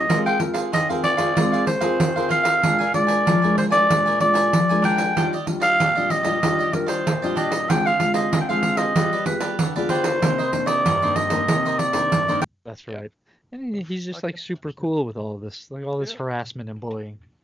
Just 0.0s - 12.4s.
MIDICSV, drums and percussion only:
0, 0, Header, 1, 2, 480
1, 0, Start_track
1, 0, Key_signature, -3, "major"
1, 0, Tempo, 632244
1, 71, Time_signature, 4, 2, 24, 8
1, 9448, End_track
2, 0, Start_track
2, 0, Title_t, "Pandeiro"
2, 73, Note_on_c, 9, 54, 79
2, 149, Note_off_c, 9, 54, 0
2, 201, Note_on_c, 9, 54, 31
2, 276, Note_off_c, 9, 54, 0
2, 302, Note_on_c, 9, 54, 61
2, 378, Note_off_c, 9, 54, 0
2, 413, Note_on_c, 9, 54, 65
2, 489, Note_off_c, 9, 54, 0
2, 556, Note_on_c, 9, 54, 75
2, 632, Note_off_c, 9, 54, 0
2, 684, Note_on_c, 9, 54, 34
2, 760, Note_off_c, 9, 54, 0
2, 787, Note_on_c, 9, 54, 61
2, 863, Note_off_c, 9, 54, 0
2, 897, Note_on_c, 9, 54, 65
2, 973, Note_off_c, 9, 54, 0
2, 1038, Note_on_c, 9, 54, 84
2, 1114, Note_off_c, 9, 54, 0
2, 1166, Note_on_c, 9, 54, 34
2, 1242, Note_off_c, 9, 54, 0
2, 1268, Note_on_c, 9, 54, 66
2, 1344, Note_off_c, 9, 54, 0
2, 1377, Note_on_c, 9, 54, 70
2, 1453, Note_off_c, 9, 54, 0
2, 1517, Note_on_c, 9, 54, 86
2, 1593, Note_off_c, 9, 54, 0
2, 1649, Note_on_c, 9, 54, 35
2, 1724, Note_off_c, 9, 54, 0
2, 1750, Note_on_c, 9, 54, 57
2, 1826, Note_off_c, 9, 54, 0
2, 1860, Note_on_c, 9, 54, 74
2, 1936, Note_off_c, 9, 54, 0
2, 1999, Note_on_c, 9, 54, 84
2, 2075, Note_off_c, 9, 54, 0
2, 2131, Note_on_c, 9, 54, 34
2, 2207, Note_off_c, 9, 54, 0
2, 2233, Note_on_c, 9, 54, 59
2, 2309, Note_off_c, 9, 54, 0
2, 2341, Note_on_c, 9, 54, 64
2, 2417, Note_off_c, 9, 54, 0
2, 2482, Note_on_c, 9, 54, 82
2, 2558, Note_off_c, 9, 54, 0
2, 2613, Note_on_c, 9, 54, 32
2, 2689, Note_off_c, 9, 54, 0
2, 2716, Note_on_c, 9, 54, 60
2, 2792, Note_off_c, 9, 54, 0
2, 2825, Note_on_c, 9, 54, 67
2, 2901, Note_off_c, 9, 54, 0
2, 2963, Note_on_c, 9, 54, 84
2, 3039, Note_off_c, 9, 54, 0
2, 3091, Note_on_c, 9, 54, 33
2, 3167, Note_off_c, 9, 54, 0
2, 3191, Note_on_c, 9, 54, 56
2, 3267, Note_off_c, 9, 54, 0
2, 3303, Note_on_c, 9, 54, 70
2, 3379, Note_off_c, 9, 54, 0
2, 3441, Note_on_c, 9, 54, 82
2, 3516, Note_off_c, 9, 54, 0
2, 3570, Note_on_c, 9, 54, 35
2, 3646, Note_off_c, 9, 54, 0
2, 3673, Note_on_c, 9, 54, 58
2, 3749, Note_off_c, 9, 54, 0
2, 3783, Note_on_c, 9, 54, 67
2, 3859, Note_off_c, 9, 54, 0
2, 3923, Note_on_c, 9, 54, 80
2, 3999, Note_off_c, 9, 54, 0
2, 4049, Note_on_c, 9, 54, 33
2, 4125, Note_off_c, 9, 54, 0
2, 4154, Note_on_c, 9, 54, 62
2, 4229, Note_off_c, 9, 54, 0
2, 4263, Note_on_c, 9, 54, 68
2, 4339, Note_off_c, 9, 54, 0
2, 4405, Note_on_c, 9, 54, 78
2, 4481, Note_off_c, 9, 54, 0
2, 4533, Note_on_c, 9, 54, 29
2, 4609, Note_off_c, 9, 54, 0
2, 4633, Note_on_c, 9, 54, 58
2, 4709, Note_off_c, 9, 54, 0
2, 4741, Note_on_c, 9, 54, 67
2, 4817, Note_off_c, 9, 54, 0
2, 4881, Note_on_c, 9, 54, 84
2, 4957, Note_off_c, 9, 54, 0
2, 5011, Note_on_c, 9, 54, 35
2, 5087, Note_off_c, 9, 54, 0
2, 5112, Note_on_c, 9, 54, 58
2, 5188, Note_off_c, 9, 54, 0
2, 5224, Note_on_c, 9, 54, 68
2, 5300, Note_off_c, 9, 54, 0
2, 5366, Note_on_c, 9, 54, 83
2, 5442, Note_off_c, 9, 54, 0
2, 5492, Note_on_c, 9, 54, 36
2, 5568, Note_off_c, 9, 54, 0
2, 5594, Note_on_c, 9, 54, 60
2, 5670, Note_off_c, 9, 54, 0
2, 5706, Note_on_c, 9, 54, 74
2, 5782, Note_off_c, 9, 54, 0
2, 5845, Note_on_c, 9, 54, 81
2, 5920, Note_off_c, 9, 54, 0
2, 5972, Note_on_c, 9, 54, 34
2, 6048, Note_off_c, 9, 54, 0
2, 6072, Note_on_c, 9, 54, 61
2, 6148, Note_off_c, 9, 54, 0
2, 6181, Note_on_c, 9, 54, 65
2, 6257, Note_off_c, 9, 54, 0
2, 6322, Note_on_c, 9, 54, 86
2, 6398, Note_off_c, 9, 54, 0
2, 6451, Note_on_c, 9, 54, 29
2, 6527, Note_off_c, 9, 54, 0
2, 6550, Note_on_c, 9, 54, 62
2, 6626, Note_off_c, 9, 54, 0
2, 6660, Note_on_c, 9, 54, 67
2, 6736, Note_off_c, 9, 54, 0
2, 6799, Note_on_c, 9, 54, 84
2, 6875, Note_off_c, 9, 54, 0
2, 6930, Note_on_c, 9, 54, 32
2, 7006, Note_off_c, 9, 54, 0
2, 7029, Note_on_c, 9, 54, 64
2, 7105, Note_off_c, 9, 54, 0
2, 7140, Note_on_c, 9, 54, 71
2, 7216, Note_off_c, 9, 54, 0
2, 7279, Note_on_c, 9, 54, 81
2, 7355, Note_off_c, 9, 54, 0
2, 7407, Note_on_c, 9, 54, 35
2, 7482, Note_off_c, 9, 54, 0
2, 7509, Note_on_c, 9, 54, 60
2, 7585, Note_off_c, 9, 54, 0
2, 7623, Note_on_c, 9, 54, 79
2, 7699, Note_off_c, 9, 54, 0
2, 7762, Note_on_c, 9, 54, 83
2, 7838, Note_off_c, 9, 54, 0
2, 7890, Note_on_c, 9, 54, 33
2, 7966, Note_off_c, 9, 54, 0
2, 7993, Note_on_c, 9, 54, 60
2, 8069, Note_off_c, 9, 54, 0
2, 8103, Note_on_c, 9, 54, 67
2, 8179, Note_off_c, 9, 54, 0
2, 8243, Note_on_c, 9, 54, 84
2, 8319, Note_off_c, 9, 54, 0
2, 8370, Note_on_c, 9, 54, 31
2, 8446, Note_off_c, 9, 54, 0
2, 8471, Note_on_c, 9, 54, 60
2, 8547, Note_off_c, 9, 54, 0
2, 8580, Note_on_c, 9, 54, 72
2, 8656, Note_off_c, 9, 54, 0
2, 8718, Note_on_c, 9, 54, 84
2, 8794, Note_off_c, 9, 54, 0
2, 8850, Note_on_c, 9, 54, 34
2, 8926, Note_off_c, 9, 54, 0
2, 8952, Note_on_c, 9, 54, 62
2, 9028, Note_off_c, 9, 54, 0
2, 9059, Note_on_c, 9, 54, 67
2, 9135, Note_off_c, 9, 54, 0
2, 9201, Note_on_c, 9, 54, 80
2, 9277, Note_off_c, 9, 54, 0
2, 9328, Note_on_c, 9, 54, 36
2, 9404, Note_off_c, 9, 54, 0
2, 9448, End_track
0, 0, End_of_file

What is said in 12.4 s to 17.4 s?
That's Yeah. right. And he's just like super cool with all of this, like all this Yeah. harassment and bullying.